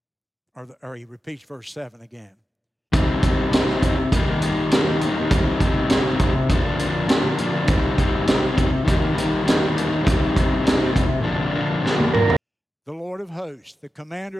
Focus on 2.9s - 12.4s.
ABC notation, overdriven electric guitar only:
X:1
M:4/4
L:1/16
Q:1/4=101
K:Cm
V:1 name="Overdriven electric guitar"
[C,G,CE]2 [C,G,CE]2 [C,G,CE] [G,CE] [C,G,CE]2 [E,G,B,E] [G,B,E] [E,G,B,E]2 [E,G,B,E] [G,B,E] [E,G,B,E] [G,B,E] | [C,G,CE]2 [C,G,CE]2 [C,G,CE] [G,CE] [C,G,CE]2 [B,,D,F,B,D] [F,B,D] [D,F,B,D]2 [B,,D,F,B,D] [F,B,D] [D,F,B,D] [F,B,D] | [C,G,CE]2 [C,G,CE]2 [C,G,CE] [G,CE] [C,G,CE]2 [E,G,B,E] [G,B,E] [E,G,B,E]2 [E,G,B,E] [G,B,E] [E,G,B,E] [G,B,E] | [C,G,CE]2 [C,G,CE]2 [C,G,CE] [G,CE] [C,G,CE]2 [B,,D,F,B,D] [F,B,D] [D,F,B,D]2 [B,,D,F,B,D] [F,B,D] [D,F,B,D] [F,B,D] |]